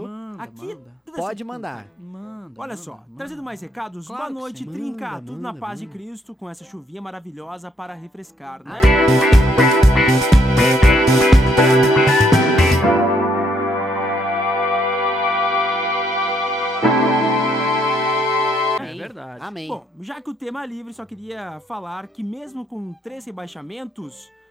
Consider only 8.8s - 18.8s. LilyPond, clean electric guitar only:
\new Staff \with { instrumentName = "Clean electric guitar" } { \time 4/4 \key g \mixolydian \tempo 4 = 120 << { r1 | r2 r8 a''8 g''8 d''8 | r1 | r1 |
r1 | } \\ { <c' e' b'>8 r16 <c' e' g'>16 r8 <c' e' b'>8 r16 <c' e' b'>16 r4 <c' e' b'>16 r16 | <c' e' b'>8 r16 <c' e' b'>16 r8 <c' e' b'>8 r16 <c' e' b'>16 r4 <c' e' a'>16 r16 | r1 | r1 |
r1 | } >> }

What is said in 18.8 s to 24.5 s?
Amém. É verdade. Amém. Bom, já que o tema é livre, só queria falar que mesmo com três rebaixamentos